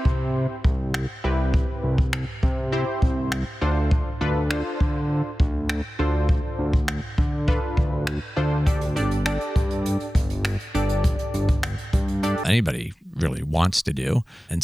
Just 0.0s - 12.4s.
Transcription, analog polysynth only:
0, 0, Header, 1, 2, 480
1, 0, Start_track
1, 0, Key_signature, 0, "major"
1, 0, Tempo, 594059
1, 1242, Time_signature, 4, 2, 24, 8
1, 10049, End_track
2, 0, Start_track
2, 0, Title_t, "Analog polysynth"
2, 0, Program_c, 0, 90
2, 0, Note_on_c, 0, 60, 85
2, 0, Note_on_c, 0, 64, 79
2, 0, Note_on_c, 0, 67, 83
2, 0, Note_on_c, 0, 72, 98
2, 448, Note_off_c, 0, 60, 0
2, 448, Note_off_c, 0, 64, 0
2, 449, Note_off_c, 0, 67, 0
2, 450, Note_off_c, 0, 72, 0
2, 1001, Note_on_c, 0, 60, 77
2, 1001, Note_on_c, 0, 64, 70
2, 1003, Note_on_c, 0, 67, 75
2, 1005, Note_on_c, 0, 71, 89
2, 1648, Note_off_c, 0, 60, 0
2, 1648, Note_off_c, 0, 64, 0
2, 1649, Note_off_c, 0, 67, 0
2, 1650, Note_off_c, 0, 71, 0
2, 2199, Note_on_c, 0, 60, 97
2, 2201, Note_on_c, 0, 64, 90
2, 2202, Note_on_c, 0, 67, 88
2, 2204, Note_on_c, 0, 72, 108
2, 2686, Note_off_c, 0, 60, 0
2, 2687, Note_off_c, 0, 64, 0
2, 2687, Note_off_c, 0, 67, 0
2, 2688, Note_off_c, 0, 72, 0
2, 2920, Note_on_c, 0, 62, 86
2, 2921, Note_on_c, 0, 65, 82
2, 2922, Note_on_c, 0, 69, 77
2, 2924, Note_on_c, 0, 72, 95
2, 3305, Note_off_c, 0, 62, 0
2, 3305, Note_off_c, 0, 65, 0
2, 3306, Note_off_c, 0, 69, 0
2, 3307, Note_off_c, 0, 72, 0
2, 3400, Note_on_c, 0, 62, 91
2, 3400, Note_on_c, 0, 65, 80
2, 3402, Note_on_c, 0, 69, 80
2, 3403, Note_on_c, 0, 71, 102
2, 3563, Note_off_c, 0, 62, 0
2, 3563, Note_off_c, 0, 65, 0
2, 3564, Note_off_c, 0, 69, 0
2, 3564, Note_off_c, 0, 71, 0
2, 3639, Note_on_c, 0, 62, 91
2, 3639, Note_on_c, 0, 65, 86
2, 3641, Note_on_c, 0, 69, 79
2, 3642, Note_on_c, 0, 72, 99
2, 4287, Note_off_c, 0, 62, 0
2, 4287, Note_off_c, 0, 65, 0
2, 4288, Note_off_c, 0, 69, 0
2, 4289, Note_off_c, 0, 72, 0
2, 4838, Note_on_c, 0, 62, 77
2, 4840, Note_on_c, 0, 65, 74
2, 4841, Note_on_c, 0, 69, 73
2, 4843, Note_on_c, 0, 72, 88
2, 5487, Note_off_c, 0, 62, 0
2, 5488, Note_off_c, 0, 65, 0
2, 5488, Note_off_c, 0, 69, 0
2, 5489, Note_off_c, 0, 72, 0
2, 6041, Note_on_c, 0, 62, 92
2, 6041, Note_on_c, 0, 65, 90
2, 6043, Note_on_c, 0, 69, 88
2, 6044, Note_on_c, 0, 71, 108
2, 6526, Note_off_c, 0, 62, 0
2, 6527, Note_off_c, 0, 65, 0
2, 6528, Note_off_c, 0, 69, 0
2, 6528, Note_off_c, 0, 71, 0
2, 6758, Note_on_c, 0, 62, 91
2, 6759, Note_on_c, 0, 65, 81
2, 6761, Note_on_c, 0, 69, 76
2, 6762, Note_on_c, 0, 72, 98
2, 6922, Note_off_c, 0, 62, 0
2, 6922, Note_off_c, 0, 65, 0
2, 6923, Note_off_c, 0, 69, 0
2, 6924, Note_off_c, 0, 72, 0
2, 6998, Note_on_c, 0, 62, 83
2, 7000, Note_on_c, 0, 67, 79
2, 7001, Note_on_c, 0, 69, 77
2, 7002, Note_on_c, 0, 74, 91
2, 7162, Note_off_c, 0, 62, 0
2, 7163, Note_off_c, 0, 67, 0
2, 7163, Note_off_c, 0, 69, 0
2, 7164, Note_off_c, 0, 74, 0
2, 7239, Note_on_c, 0, 62, 88
2, 7240, Note_on_c, 0, 67, 80
2, 7241, Note_on_c, 0, 69, 79
2, 7242, Note_on_c, 0, 74, 95
2, 7402, Note_off_c, 0, 62, 0
2, 7403, Note_off_c, 0, 67, 0
2, 7403, Note_off_c, 0, 69, 0
2, 7404, Note_off_c, 0, 74, 0
2, 7480, Note_on_c, 0, 62, 88
2, 7481, Note_on_c, 0, 67, 82
2, 7482, Note_on_c, 0, 69, 82
2, 7483, Note_on_c, 0, 74, 98
2, 8128, Note_off_c, 0, 62, 0
2, 8128, Note_off_c, 0, 67, 0
2, 8129, Note_off_c, 0, 69, 0
2, 8129, Note_off_c, 0, 74, 0
2, 8681, Note_on_c, 0, 62, 77
2, 8682, Note_on_c, 0, 67, 74
2, 8684, Note_on_c, 0, 69, 76
2, 8685, Note_on_c, 0, 74, 92
2, 9328, Note_off_c, 0, 62, 0
2, 9329, Note_off_c, 0, 67, 0
2, 9330, Note_off_c, 0, 69, 0
2, 9330, Note_off_c, 0, 74, 0
2, 9881, Note_on_c, 0, 62, 99
2, 9882, Note_on_c, 0, 67, 91
2, 9883, Note_on_c, 0, 69, 89
2, 9885, Note_on_c, 0, 74, 108
2, 10049, Note_off_c, 0, 62, 0
2, 10049, Note_off_c, 0, 67, 0
2, 10049, Note_off_c, 0, 69, 0
2, 10049, Note_off_c, 0, 74, 0
2, 10049, End_track
0, 0, End_of_file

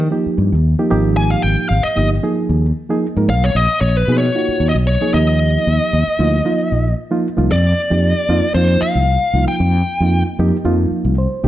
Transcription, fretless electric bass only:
0, 0, Header, 1, 3, 480
1, 0, Start_track
1, 0, Tempo, 525855
1, 1075, Time_signature, 4, 2, 24, 8
1, 10475, End_track
2, 0, Start_track
2, 0, Title_t, "Fretless electric bass"
2, 0, Program_c, 0, 35
2, 346, Note_on_c, 0, 43, 74
2, 453, Note_off_c, 0, 43, 0
2, 478, Note_on_c, 0, 39, 70
2, 675, Note_off_c, 0, 39, 0
2, 837, Note_on_c, 0, 32, 84
2, 1225, Note_off_c, 0, 32, 0
2, 1315, Note_on_c, 0, 32, 70
2, 1419, Note_off_c, 0, 32, 0
2, 1557, Note_on_c, 0, 32, 77
2, 1660, Note_off_c, 0, 32, 0
2, 1798, Note_on_c, 0, 31, 71
2, 1992, Note_off_c, 0, 31, 0
2, 2276, Note_on_c, 0, 39, 72
2, 2471, Note_off_c, 0, 39, 0
2, 2889, Note_on_c, 0, 44, 74
2, 2998, Note_on_c, 0, 35, 84
2, 3012, Note_off_c, 0, 44, 0
2, 3193, Note_off_c, 0, 35, 0
2, 3240, Note_on_c, 0, 34, 84
2, 3344, Note_off_c, 0, 34, 0
2, 3479, Note_on_c, 0, 34, 81
2, 3674, Note_off_c, 0, 34, 0
2, 3721, Note_on_c, 0, 47, 76
2, 3915, Note_off_c, 0, 47, 0
2, 4199, Note_on_c, 0, 39, 70
2, 4304, Note_off_c, 0, 39, 0
2, 4333, Note_on_c, 0, 35, 75
2, 4526, Note_off_c, 0, 35, 0
2, 4692, Note_on_c, 0, 39, 82
2, 5077, Note_off_c, 0, 39, 0
2, 5176, Note_on_c, 0, 39, 74
2, 5275, Note_off_c, 0, 39, 0
2, 5414, Note_on_c, 0, 39, 78
2, 5513, Note_off_c, 0, 39, 0
2, 5651, Note_on_c, 0, 38, 77
2, 5842, Note_off_c, 0, 38, 0
2, 6133, Note_on_c, 0, 34, 66
2, 6323, Note_off_c, 0, 34, 0
2, 6737, Note_on_c, 0, 36, 70
2, 6825, Note_off_c, 0, 36, 0
2, 6862, Note_on_c, 0, 41, 84
2, 7048, Note_off_c, 0, 41, 0
2, 7222, Note_on_c, 0, 41, 72
2, 7412, Note_off_c, 0, 41, 0
2, 7565, Note_on_c, 0, 41, 76
2, 7667, Note_off_c, 0, 41, 0
2, 7800, Note_on_c, 0, 41, 78
2, 7995, Note_off_c, 0, 41, 0
2, 8172, Note_on_c, 0, 36, 77
2, 8365, Note_off_c, 0, 36, 0
2, 8521, Note_on_c, 0, 36, 80
2, 8624, Note_off_c, 0, 36, 0
2, 8763, Note_on_c, 0, 41, 85
2, 8955, Note_off_c, 0, 41, 0
2, 9132, Note_on_c, 0, 41, 78
2, 9324, Note_off_c, 0, 41, 0
2, 9483, Note_on_c, 0, 41, 82
2, 9585, Note_off_c, 0, 41, 0
2, 9720, Note_on_c, 0, 41, 77
2, 9913, Note_off_c, 0, 41, 0
2, 10083, Note_on_c, 0, 36, 78
2, 10278, Note_off_c, 0, 36, 0
2, 10441, Note_on_c, 0, 36, 84
2, 10475, Note_off_c, 0, 36, 0
2, 10475, End_track
3, 0, Start_track
3, 0, Title_t, "Muted fretless electric bass strokes"
3, 239, Note_on_c, 9, 29, 30
3, 331, Note_off_c, 9, 29, 0
3, 4092, Note_on_c, 9, 29, 32
3, 4184, Note_off_c, 9, 29, 0
3, 5546, Note_on_c, 9, 29, 31
3, 5637, Note_off_c, 9, 29, 0
3, 8050, Note_on_c, 9, 29, 34
3, 8141, Note_off_c, 9, 29, 0
3, 8652, Note_on_c, 9, 29, 32
3, 8743, Note_off_c, 9, 29, 0
3, 9959, Note_on_c, 9, 29, 33
3, 10050, Note_off_c, 9, 29, 0
3, 10475, End_track
0, 0, End_of_file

